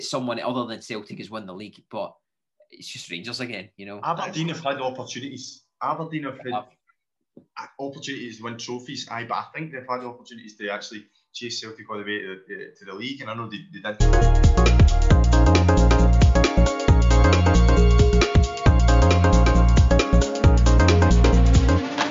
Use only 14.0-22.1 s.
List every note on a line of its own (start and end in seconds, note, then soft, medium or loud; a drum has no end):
14.00 14.19 D#1 medium
14.00 15.96 D#4 medium
14.00 21.77 A#4 medium
14.00 21.77 F5 medium
14.00 15.72 G#5 medium
14.00 shaker medium
14.13 14.21 F4 medium
14.13 14.21 F#4 medium
14.13 14.21 G#4 medium
14.13 14.20 A#4 medium
14.13 14.21 C#5 medium
14.13 cross-stick medium
14.13 closed hi-hat medium
14.13 shaker soft
14.22 14.54 D#1 medium
14.22 14.66 A#4 medium
14.22 shaker medium
14.35 closed hi-hat soft
14.35 shaker soft
14.44 kick medium
14.44 open hi-hat loud
14.44 shaker medium
14.57 14.81 A#1 medium
14.57 14.66 F4 medium
14.57 14.66 F#4 medium
14.57 14.66 G#4 medium
14.57 14.66 C#5 medium
14.57 cross-stick soft
14.57 closed hi-hat medium
14.57 shaker soft
14.66 snare loud
14.66 shaker medium
14.80 15.08 D#1 medium
14.80 kick loud
14.80 shaker soft
14.88 open hi-hat medium
14.88 shaker medium
15.02 closed hi-hat medium
15.02 shaker soft
15.10 15.48 A#1 loud
15.10 15.23 C#4 medium
15.10 15.23 D#4 medium
15.10 15.23 G#4 medium
15.10 15.23 C5 medium
15.10 kick loud
15.10 shaker soft
15.24 closed hi-hat medium
15.24 shaker soft
15.32 15.44 C#4 medium
15.32 15.44 D#4 medium
15.32 15.44 G#4 medium
15.32 15.44 C5 medium
15.32 21.77 F5 medium
15.32 open hi-hat loud
15.32 shaker medium
15.46 15.75 F2 medium
15.46 15.62 C#4 medium
15.46 15.62 D#4 medium
15.46 15.62 G#4 medium
15.46 15.62 C5 medium
15.46 closed hi-hat medium
15.46 shaker soft
15.55 snare loud
15.55 shaker medium
15.69 15.88 C#4 medium
15.69 15.87 D#4 medium
15.69 15.88 G#4 medium
15.69 15.87 C5 loud
15.69 cross-stick medium
15.69 closed hi-hat medium
15.69 shaker soft
15.77 15.96 A#1 loud
15.77 open hi-hat medium
15.77 shaker medium
15.85 21.77 C#6 medium
15.91 16.06 C#4 medium
15.91 16.06 D#4 medium
15.91 16.06 G#4 medium
15.91 16.06 C5 medium
15.91 cross-stick medium
15.91 snare medium
15.91 closed hi-hat medium
15.91 shaker soft
15.99 16.31 A#1 medium
15.99 shaker medium
16.13 closed hi-hat soft
16.13 shaker soft
16.21 kick loud
16.21 open hi-hat loud
16.21 shaker medium
16.35 16.42 A#1 medium
16.35 16.86 C#4 medium
16.35 16.86 D#4 medium
16.35 16.86 G#4 medium
16.35 16.43 C#5 medium
16.35 16.86 C#5 loud
16.35 closed hi-hat medium
16.35 shaker soft
16.44 snare loud
16.44 shaker medium
16.57 16.65 A#1 medium
16.57 16.64 C#5 medium
16.57 shaker soft
16.66 16.75 C#5 medium
16.66 cross-stick medium
16.66 open hi-hat medium
16.66 shaker loud
16.79 16.85 C#5 medium
16.79 closed hi-hat medium
16.79 shaker soft
16.88 17.26 A#1 loud
16.88 17.01 C#4 medium
16.88 17.01 D#4 medium
16.88 17.01 G#4 medium
16.88 17.01 A#4 medium
16.88 kick loud
16.88 shaker medium
17.02 closed hi-hat medium
17.02 shaker soft
17.11 17.22 C#4 medium
17.11 17.22 D#4 medium
17.11 17.22 G#4 medium
17.11 17.22 C5 medium
17.11 open hi-hat loud
17.11 shaker medium
17.24 17.53 F2 medium
17.24 17.40 C#4 loud
17.24 17.40 D#4 medium
17.24 17.40 G#4 medium
17.24 17.40 C5 loud
17.24 closed hi-hat medium
17.24 shaker soft
17.32 snare loud
17.32 shaker medium
17.46 17.54 C#4 medium
17.46 17.55 D#4 medium
17.46 17.55 G#4 medium
17.46 17.52 A#4 medium
17.46 17.55 C5 loud
17.46 cross-stick medium
17.46 closed hi-hat medium
17.46 shaker soft
17.55 17.74 A#1 medium
17.55 17.64 A#4 medium
17.55 open hi-hat medium
17.55 shaker medium
17.67 17.77 C#4 medium
17.67 17.77 D#4 medium
17.67 17.77 G#4 medium
17.67 17.77 C5 medium
17.67 cross-stick medium
17.67 closed hi-hat medium
17.67 shaker soft
17.77 18.09 A#1 medium
17.77 17.90 G#4 medium
17.77 shaker medium
17.90 closed hi-hat soft
17.90 shaker soft
17.99 18.08 G#4 medium
17.99 kick medium
17.99 open hi-hat loud
17.99 shaker medium
18.13 18.20 A#1 medium
18.13 18.18 G#4 medium
18.13 cross-stick soft
18.13 closed hi-hat medium
18.13 shaker soft
18.21 snare loud
18.21 shaker medium
18.35 18.42 A#1 loud
18.35 kick loud
18.35 shaker soft
18.43 open hi-hat medium
18.43 shaker medium
18.57 closed hi-hat medium
18.57 shaker soft
18.66 19.03 A#1 loud
18.66 18.79 C#4 medium
18.66 18.79 D#4 medium
18.66 18.79 G#4 medium
18.66 18.79 C5 medium
18.66 kick loud
18.66 riser medium
18.66 shaker soft
18.80 closed hi-hat medium
18.80 shaker soft
18.88 19.00 C#4 medium
18.88 19.00 D#4 medium
18.88 19.00 G#4 medium
18.88 19.00 C5 medium
18.88 open hi-hat loud
18.88 shaker medium
19.02 19.30 F2 medium
19.02 19.17 C#4 medium
19.02 19.17 D#4 medium
19.02 19.17 G#4 medium
19.02 19.17 C5 medium
19.02 closed hi-hat medium
19.02 shaker soft
19.10 snare loud
19.10 shaker soft
19.24 19.43 C#4 medium
19.24 19.43 D#4 medium
19.24 19.43 G#4 medium
19.24 19.43 C5 loud
19.24 cross-stick medium
19.24 closed hi-hat medium
19.24 shaker soft
19.33 19.52 A#1 medium
19.33 open hi-hat loud
19.33 shaker medium
19.46 19.62 C#4 medium
19.46 19.62 D#4 medium
19.46 19.62 G#4 medium
19.46 19.62 C5 medium
19.46 cross-stick medium
19.46 snare medium
19.46 closed hi-hat medium
19.46 shaker soft
19.55 19.87 A#1 medium
19.55 shaker soft
19.69 closed hi-hat soft
19.69 shaker soft
19.77 kick loud
19.77 open hi-hat loud
19.77 shaker medium
19.90 19.98 A#1 medium
19.90 20.42 C#4 medium
19.90 20.42 D#4 medium
19.90 20.42 G#4 medium
19.90 20.42 C#5 loud
19.90 19.99 C#5 medium
19.90 closed hi-hat medium
19.90 shaker soft
19.99 snare loud
19.99 shaker medium
20.13 20.20 A#1 loud
20.13 20.20 C#5 loud
20.13 shaker soft
20.22 20.30 C#5 medium
20.22 cross-stick medium
20.22 open hi-hat loud
20.22 shaker medium
20.35 20.41 C#5 medium
20.35 closed hi-hat medium
20.35 shaker soft
20.44 20.81 A#1 loud
20.44 20.57 C#4 medium
20.44 20.57 D#4 medium
20.44 20.57 G#4 medium
20.44 20.57 A#4 medium
20.44 kick loud
20.44 shaker soft
20.57 closed hi-hat medium
20.57 shaker soft
20.66 20.78 C#4 medium
20.66 20.78 D#4 medium
20.66 20.78 G#4 medium
20.66 20.78 C5 medium
20.66 open hi-hat loud
20.66 shaker loud
20.79 21.08 F2 medium
20.79 20.95 C#4 loud
20.79 20.95 D#4 medium
20.79 20.95 G#4 medium
20.79 20.95 C5 loud
20.79 closed hi-hat medium
20.79 shaker soft
20.88 21.01 G#4 medium
20.88 snare loud
20.88 shaker medium
21.01 21.10 C#4 medium
21.01 21.10 D#4 medium
21.01 21.10 G#4 medium
21.01 21.10 C5 loud
21.01 cross-stick medium
21.01 closed hi-hat medium
21.01 shaker soft
21.11 21.30 A#1 medium
21.11 open hi-hat loud
21.11 shaker medium
21.24 21.32 C#4 medium
21.24 21.32 D#4 medium
21.24 21.32 G#4 medium
21.24 21.31 A#4 loud
21.24 21.32 C5 medium
21.24 cross-stick medium
21.24 snare medium
21.24 closed hi-hat medium
21.24 shaker soft
21.33 21.70 A#1 medium
21.33 21.77 A#4 medium
21.33 shaker soft
21.46 closed hi-hat soft
21.46 shaker soft
21.54 kick medium
21.54 open hi-hat loud
21.54 shaker medium
21.68 21.77 F2 medium
21.68 21.77 C#4 medium
21.68 21.77 D#4 medium
21.68 21.77 G#4 medium
21.68 21.77 C5 medium
21.68 cross-stick soft
21.68 closed hi-hat medium
21.68 shaker soft
21.99 clap medium